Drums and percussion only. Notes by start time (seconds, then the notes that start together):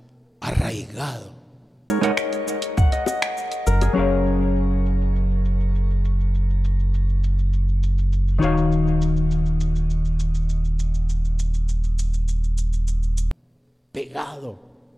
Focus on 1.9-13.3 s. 2.03 closed hi-hat, shaker
2.17 finger snap, shaker
2.33 closed hi-hat, shaker
2.48 shaker
2.62 closed hi-hat, shaker
2.77 kick, shaker
2.92 closed hi-hat, shaker
3.06 high bongo, shaker
3.22 finger snap, closed hi-hat, shaker
3.37 shaker
3.52 closed hi-hat, shaker
3.67 shaker
3.81 closed hi-hat, high bongo, shaker
4.12 shaker
4.26 shaker
4.42 shaker
4.56 shaker
4.71 shaker
4.86 shaker
5.01 shaker
5.16 shaker
5.31 shaker
5.45 shaker
5.61 shaker
5.75 shaker
5.91 shaker
6.05 shaker
6.20 shaker
6.35 shaker
6.50 shaker
6.64 shaker
6.80 shaker
6.94 shaker
7.09 shaker
7.24 shaker
7.39 shaker
7.53 shaker
7.69 shaker
7.83 shaker
7.98 shaker
8.13 shaker
8.28 shaker
8.42 shaker
8.58 shaker
8.72 shaker
8.87 shaker
9.02 shaker
9.17 shaker
9.31 shaker
9.46 shaker
9.60 shaker
9.76 shaker
9.90 shaker
10.05 shaker
10.20 shaker
10.35 shaker
10.49 shaker
10.65 shaker
10.79 shaker
10.94 shaker
11.09 shaker
11.25 shaker
11.39 shaker
11.54 shaker
11.69 shaker
11.84 shaker
11.99 shaker
12.14 shaker
12.28 shaker
12.44 shaker
12.58 shaker
12.73 shaker
12.88 shaker
13.03 shaker
13.18 shaker